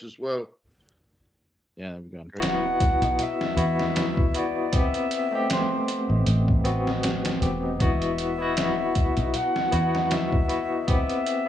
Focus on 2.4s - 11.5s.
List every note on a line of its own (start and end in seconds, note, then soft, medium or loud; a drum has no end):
2.40 2.98 E1 loud
2.40 3.56 B3 loud
2.40 3.57 E4 medium
2.40 3.58 F#4 loud
2.40 snare loud
2.40 closed hi-hat medium
2.40 tabla na medium
2.44 3.24 F#5 loud
2.64 tabla na soft
2.80 kick loud
2.80 closed hi-hat medium
3.01 3.17 B1 medium
3.01 closed hi-hat soft
3.01 tabla na medium
3.18 4.39 E5 loud
3.18 closed hi-hat medium
3.18 tabla na medium
3.40 snare medium
3.40 tabla na soft
3.56 4.69 E2 medium
3.56 4.30 B3 medium
3.56 4.30 E4 medium
3.56 4.31 F#4 medium
3.56 closed hi-hat medium
3.78 snare soft
3.78 tabla na medium
3.96 snare loud
3.96 closed hi-hat medium
3.96 tabla na medium
4.17 kick loud
4.17 tabla na soft
4.34 4.68 B3 medium
4.34 4.69 E4 medium
4.34 4.69 F#4 medium
4.34 4.77 D5 medium
4.34 closed hi-hat medium
4.55 tabla na medium
4.72 5.27 B3 medium
4.72 5.27 C4 medium
4.72 5.28 G4 loud
4.72 5.54 E5 loud
4.72 kick loud
4.72 closed hi-hat medium
4.72 tabla na medium
4.94 closed hi-hat soft
4.94 tabla na soft
5.11 closed hi-hat medium
5.31 6.61 A3 medium
5.31 6.62 C4 medium
5.31 tabla na medium
5.35 6.63 G4 loud
5.50 6.28 C5 medium
5.50 snare loud
5.50 closed hi-hat medium
5.50 tabla na medium
5.71 tabla na soft
5.88 closed hi-hat medium
6.09 6.24 A1 medium
6.09 tabla na medium
6.26 7.39 A1 medium
6.26 closed hi-hat medium
6.26 tabla na medium
6.48 kick medium
6.48 tabla na soft
6.64 7.37 B3 medium
6.64 7.38 C4 medium
6.64 7.38 F#4 medium
6.64 closed hi-hat medium
6.86 snare soft
6.86 tabla na medium
7.03 snare loud
7.03 closed hi-hat medium
7.03 tabla na medium
7.25 snare loud
7.25 closed hi-hat medium
7.25 tabla na soft
7.40 7.76 E1 medium
7.40 7.75 B3 medium
7.40 7.76 C4 medium
7.40 7.77 G4 medium
7.40 closed hi-hat medium
7.63 tabla na medium
7.79 9.13 E1 loud
7.79 8.35 B3 loud
7.79 8.35 E4 medium
7.79 8.35 F#4 loud
7.79 9.37 E5 loud
7.79 kick loud
7.79 closed hi-hat medium
7.79 tabla na medium
8.02 closed hi-hat soft
8.02 tabla na soft
8.18 closed hi-hat medium
8.38 9.68 B3 medium
8.38 9.69 E4 medium
8.38 9.70 F#4 loud
8.38 tabla na medium
8.57 snare loud
8.57 closed hi-hat medium
8.57 tabla na medium
8.79 tabla na soft
8.95 kick medium
8.95 closed hi-hat medium
9.17 9.32 B1 medium
9.17 closed hi-hat soft
9.17 tabla na medium
9.34 10.14 F#5 loud
9.34 closed hi-hat medium
9.34 tabla na medium
9.56 snare soft
9.56 tabla na soft
9.71 10.85 E2 medium
9.71 10.45 B3 loud
9.71 10.45 E4 medium
9.71 10.46 F#4 loud
9.71 closed hi-hat medium
9.94 snare soft
9.94 tabla na medium
10.10 10.89 E5 medium
10.10 snare loud
10.10 closed hi-hat medium
10.10 tabla na medium
10.32 kick medium
10.32 tabla na soft
10.48 10.83 B3 medium
10.48 10.84 E4 medium
10.48 10.84 F#4 medium
10.48 closed hi-hat medium
10.71 tabla na medium
10.87 11.42 B3 medium
10.87 11.43 C4 medium
10.87 11.43 G4 loud
10.87 11.48 E5 loud
10.87 kick loud
10.87 closed hi-hat medium
10.87 tabla na medium
11.09 closed hi-hat soft
11.09 tabla na soft
11.26 closed hi-hat medium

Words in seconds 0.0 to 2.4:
as well. Yeah, there we go.